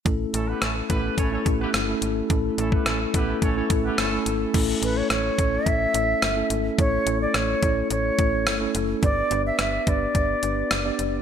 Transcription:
<<
  \new Staff \with { instrumentName = "Bansuri" } { \time 4/4 \key a \mixolydian \tempo 4 = 107 r1 | r1 | r8 b'16 cis''16 cis''4 e''4. r8 | cis''8. d''16 cis''4 cis''4. r8 |
d''8. e''16 e''8 d''2 r8 | }
  \new Staff \with { instrumentName = "Horn section" } { \time 4/4 \key a \mixolydian r8 <a cis' e' a'>16 <b e' g' b'>16 <a cis' e' a'>16 r16 <b e' g' b'>8 <cis' e' a' cis''>16 <cis' e' a' cis''>16 r16 <b e' g' b'>16 r4 | r8 <a cis' e' a'>16 <b e' g' b'>16 <a cis' e' a'>16 r16 <b e' g' b'>8 <cis' e' a' cis''>16 <cis' e' a' cis''>16 r16 <b e' g' b'>16 <a cis' e' a'>8 r8 | r1 | r1 |
r1 | }
  \new Staff \with { instrumentName = "Tine electric piano" } { \time 4/4 \key a \mixolydian <a cis' e' a'>4 r8 <a cis' e' a'>8 r16 <a cis' e' a'>16 <a cis' e' g'>8 r16 <a cis' e' a'>8 r16 | <a cis' e' a'>4 r8 <a cis' e' a'>8 r16 <a cis' e' a'>16 <a cis' e' a'>8 r16 <a cis' e' a'>8 r16 | <a cis' e' a'>16 r16 <a cis' e' a'>8 r8 <a cis' e' a'>8 r8 <a cis' e' a'>8 r16 <a cis' e' a'>8 r16 | <a cis' e' a'>16 r16 <a cis' e' a'>8 r8 <a cis' e' a'>8 r8 <a cis' e' a'>8 r16 <a cis' e' a'>8 r16 |
<b d' g' b'>16 r16 <b d' g' b'>8 r8 <b d' g' b'>8 r8 <b d' g' b'>8 r16 <b d' g' d''>8 r16 | }
  \new Staff \with { instrumentName = "FM bass" } { \clef bass \time 4/4 \key a \mixolydian a,,8 a,,8 a,,8 a,,8 a,,8 a,,8 g,,8 gis,,8 | a,,8 a,,8 a,,8 a,,8 a,,8 a,,8 g,,8 gis,,8 | a,,8 a,,8 a,,8 a,,8 a,,8 a,,8 g,,8 gis,,8 | a,,8 a,,8 a,,8 a,,8 a,,8 a,,8 g,,8 fis,,8 |
g,,8 g,,8 g,,8 g,,8 g,,8 g,,8 fis,,8 fis,,8 | }
  \new DrumStaff \with { instrumentName = "Drums" } \drummode { \time 4/4 <hh bd>8 hh8 <hh ss>8 <hh bd>8 <hh bd>8 <hh bd>8 <hh ss>8 hh8 | <hh bd>8 hh16 bd16 <hh ss>8 <hh bd>8 <hh bd>8 <hh bd>8 <hh ss>8 hh8 | <cymc hh bd>8 hh8 <hh ss>8 <hh bd>8 <hh bd>8 hh8 <hh ss>8 hh8 | <hh bd>8 hh8 <hh ss>8 <hh bd>8 hh8 <hh bd>8 <hh ss>8 hh8 |
<hh bd>8 hh8 <hh ss>8 <hh bd>8 <hh bd>8 hh8 <hh ss>8 hh8 | }
>>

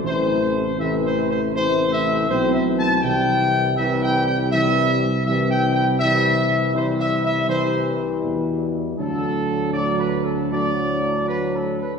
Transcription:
<<
  \new Staff \with { instrumentName = "Trumpet section" } { \time 4/4 \key c \lydian \tempo 4 = 80 c''4 \tuplet 3/2 { e''8 c''8 c''8 } c''8 e''8 \tuplet 3/2 { c''8 e''8 a''8 } | g''4 \tuplet 3/2 { e''8 g''8 g''8 } e''4 \tuplet 3/2 { e''8 g''8 g''8 } | e''4 \tuplet 3/2 { c''8 e''8 e''8 } c''8 r4. | a'4 \tuplet 3/2 { d''8 b'8 a'8 } d''4 \tuplet 3/2 { b'8 a'8 b'8 } | }
  \new Staff \with { instrumentName = "French horn section" } { \time 4/4 \key c \lydian <a e'>4 <a e'>4 <a e'>4 <a e'>4 | <g e'>4 <g e'>4 <g e'>4 <g e'>4 | <g e'>4 <g e'>4 <g e'>2 | <fis d'>4 <fis d'>4 <fis d'>2 | }
  \new Staff \with { instrumentName = "Trombone section" } { \clef bass \time 4/4 \key c \lydian << { e4 e4 e4 e4 | e4 e4 e4 e4 | e4 e4 e2 | fis4 fis4 fis2 | } \\ { c4 c4 c4 c'4 | c4 c4 c4 c4 | c4 c4 c4 b,4 | a,4 a,4 a,2 | } >> }
  \new Staff \with { instrumentName = "Tuba" } { \clef bass \time 4/4 \key c \lydian a,,2. b,,4 | c,1~ | c,2~ c,8 r8 e,4 | d,1 | }
>>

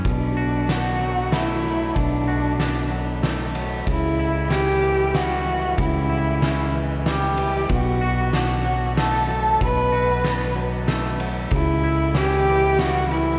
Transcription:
<<
  \new Staff \with { instrumentName = "Cello" } { \time 3/4 \key b \minor \tempo 4 = 94 d'4 fis'4 e'4 | d'4. r4. | e'4 g'4 fis'4 | e'4. r8 g'4 |
fis'4 fis'4 a'4 | b'4. r4. | e'4 g'4 fis'8 e'8 | }
  \new Staff \with { instrumentName = "Clean electric guitar" } { \clef bass \time 3/4 \key b \minor b,8 fis'8 d'8 fis8 a8 fis8 | b,8 fis'8 d'8 fis8 a8 fis8 | cis8 e'8 cis'8 e8 g8 e8 | cis8 e'8 cis'8 e8 g8 e8 |
b,8 fis'8 d'8 fis8 a8 fis8 | b,8 fis'8 d'8 fis8 a8 fis8 | cis8 e'8 cis'8 e8 g8 e8 | }
  \new Staff \with { instrumentName = "Fingered electric bass" } { \clef bass \time 3/4 \key b \minor b,,2. | b,,2. | cis,2. | cis,2. |
b,,2. | b,,2. | cis,2. | }
  \new DrumStaff \with { instrumentName = "Drums" } \drummode { \time 3/4 <bd cymr>4 <cymr sn>4 <cymr sn>4 | <bd cymr>4 <cymr sn>4 <cymr sn>8 cymr8 | <bd cymr>4 <cymr sn>4 <cymr sn>4 | <bd cymr>4 <cymr sn>4 <cymr sn>8 cymr8 |
<bd cymr>4 <cymr sn>4 <cymr sn>4 | <bd cymr>4 <cymr sn>4 <cymr sn>8 cymr8 | <bd cymr>4 <cymr sn>4 <cymr sn>4 | }
>>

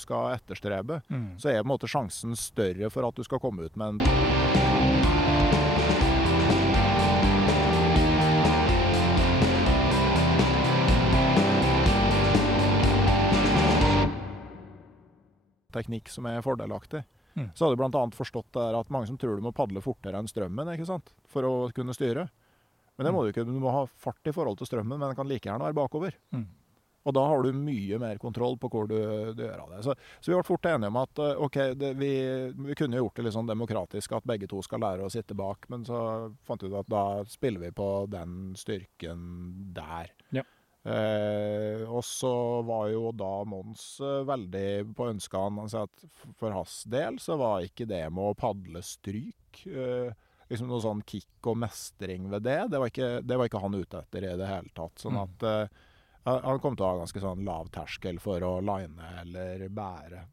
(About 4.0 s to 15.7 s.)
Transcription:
<<
  \new Staff \with { instrumentName = "Distorted electric guitar" } { \time 4/4 \key d \phrygian \tempo 4 = 123 <c ees g c' g'>8 <c ees g c' g'>8 <c ees g c' g'>8 <c ees g c' g'>8 <d a d' f'>8 <d a d' f'>8 <d a d' f'>8 <d a d' f'>8 | \key g \dorian <c e g e' g'>8 <g e' g'>8 <c e g e' g'>8 <g, d g bes d' g'>4 <g bes d' g'>8 <g bes d' g'>8 <g bes d' g'>8 | <ees bes ees' g'>8 <bes ees' g'>8 <ees bes ees' g'>8 <f, c f a c' f'>4 <f a c' f'>8 <f a c' f'>8 <c e g c' e'>8 | <c e g c' e'>8 <g c' e'>8 <c e g c' e'>4. <g c' e'>8 <e g c' e'>8 <g c' e'>8 |
<g, d g bes d' g'>8 <g bes d' g'>8 <g, d g bes d' g'>4. <g bes d' g'>8 <g bes d' g'>8 <g bes d' g'>8 | <g, d g bes d' bes'>8 r2. r8 | }
  \new Staff \with { instrumentName = "Picked electric bass" } { \clef bass \time 4/4 \key d \phrygian c,8 c,8 c,8 cis,8 d,8 d,8 d,8 d,8 | \key g \dorian c,8 e,8 fis,,8 g,,8 f,,8 g,8 d,8 e,8 | ees,8 ees,8 ees,8 f,,8 f,,4 f,,8 c,8 | c,8 e,8 c,8 c8 bes,,8 c8 g,8 c,8 |
g,,8 g,,8 g,,8 g,,8 g,,4 g,,8 d,8 | g,,8 r2. r8 | }
  \new DrumStaff \with { instrumentName = "Drums" } \drummode { \time 4/4 <hh bd>4 <hh sn>4 <hh bd>8. bd16 <hh sn>8 sn16 sn16 | <hh bd>8 hh16 sn16 <hh sn>8 <hh bd>8 hh8 <hh bd>8 <hh sn>16 sn16 hh8 | <hh bd>8 hh8 <hh sn>8 <hh bd>8 hh8 <hh bd>8 <hh sn>16 sn16 <hh bd>8 | hh8 hh8 <hh sn>8 hh8 <hh bd>8 <hh bd>8 <hh sn>16 sn16 hh8 |
<hh bd>8 hh16 sn16 <hh sn>8 hh8 <hh bd>8 <hh bd>8 sn16 sn16 sn16 sn16 | <cymc bd>4 r4 r4 r4 | }
>>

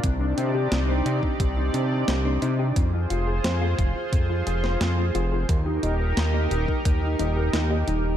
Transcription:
<<
  \new Staff \with { instrumentName = "Analog synth pad" } { \time 4/4 \key c \minor \tempo 4 = 88 <c' d' ees' g' d''>1 | <f' aes' c''>1 | <ees' g' bes'>1 | }
  \new Staff \with { instrumentName = "Clean electric guitar" } { \time 4/4 \key c \minor r16 c'16 c''16 g'16 r16 c''16 c'16 c'16 r16 c'16 c''16 g'16 r16 c''16 c'16 c'16 | r16 f'16 f''16 c''16 r16 f''16 f'16 f'16 r16 f'16 aes'16 c''16 r16 f'16 aes'16 f'16 | r16 ees'16 ees''16 bes'16 r16 ees''16 ees'16 ees'16 r16 ees'16 ees''16 bes'16 r16 ees''16 ees'16 ees'16 | }
  \new Staff \with { instrumentName = "Synth arpeggio sound" } { \time 4/4 \key c \minor c'16 d'16 ees'16 g'16 c'16 r16 d'16 ees'16 g'16 ees'16 d'16 r16 c'16 d'16 ees'16 g'16 | c'16 r16 f'16 aes'16 c''16 aes'16 f'16 r16 c'16 f'16 aes'16 c''16 c'16 r16 f'16 aes'16 | bes'16 g'16 ees'16 r16 bes16 ees'16 g'16 bes'16 bes16 r16 ees'16 g'16 bes'16 g'16 ees'16 r16 | }
  \new Staff \with { instrumentName = "Analog synth bass" } { \clef bass \time 4/4 \key c \minor c,8 c8 c,8 c8 c,8 c8 c,8 c8 | f,8 f,,8 f,8 f,,8 f,8 f,,8 f,8 f,,8 | ees,8 ees,,8 ees,8 ees,,8 ees,8 ees,,8 ees,8 ees,,8 | }
  \new DrumStaff \with { instrumentName = "Drums" } \drummode { \time 4/4 <hh bd>8 hh8 <hh sn>8 hh16 bd16 <hh bd>8 hh8 <hh sn>8 hh8 | <hh bd>8 hh8 <hh sn>8 <hh bd>8 <hh bd>8 hh16 sn16 <hh sn>8 hh8 | <hh bd>8 hh8 <hh sn>8 hh16 bd16 <hh bd>8 hh8 <hh sn>8 hh8 | }
>>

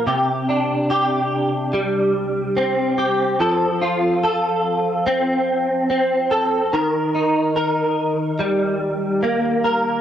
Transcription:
\new Staff \with { instrumentName = "Clean electric guitar" } { \time 4/4 \key f \mixolydian \tempo 4 = 72 <c g'>8 d'8 g'4 g4 c'8 g'8 | <f a'>8 f'8 a'4 c'4 c'8 a'8 | <ees bes'>8 ees'8 bes'4 g4 bes8 bes'8 | }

